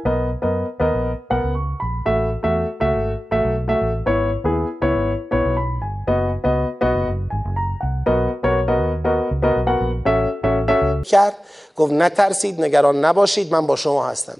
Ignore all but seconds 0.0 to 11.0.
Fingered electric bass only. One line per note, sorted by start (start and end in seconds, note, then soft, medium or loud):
0.05 0.34 B1 loud
0.44 0.63 F#2 medium
0.80 0.90 D#2 medium
0.94 1.13 A#1 medium
1.31 1.41 B1 medium
1.44 1.72 C#2 medium
1.82 2.01 A#1 medium
2.07 2.35 A1 loud
2.44 2.63 E2 medium
2.82 2.91 C#2 loud
2.95 3.14 G#1 medium
3.32 3.41 A1 medium
3.45 3.73 B1 medium
3.81 4.01 A1 medium
4.07 4.35 G#1 medium
4.44 4.63 D#2 medium
4.82 4.92 C#2 medium
4.95 5.14 G#1 medium
5.33 5.42 A#1 loud
5.45 5.83 B1 medium
5.83 6.02 G1 medium
6.08 6.36 F#1 loud
6.45 6.64 C#2 medium
6.83 6.92 B1 medium
6.95 7.04 F#1 medium
7.08 7.26 F#1 medium
7.32 7.42 G#1 medium
7.45 7.73 F#1 medium
7.83 8.01 C2 loud
8.08 8.26 B1 loud
8.44 8.81 B1 medium
8.81 9.19 D#2 loud
9.31 9.50 C#2 medium
9.56 9.75 B1 medium
9.81 10.00 A#1 loud
10.06 10.25 A1 loud
10.44 10.72 A1 medium
10.82 11.04 C#2 loud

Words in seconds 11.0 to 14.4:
کرد گفت نترسید نگران نباشید من با شما هستم.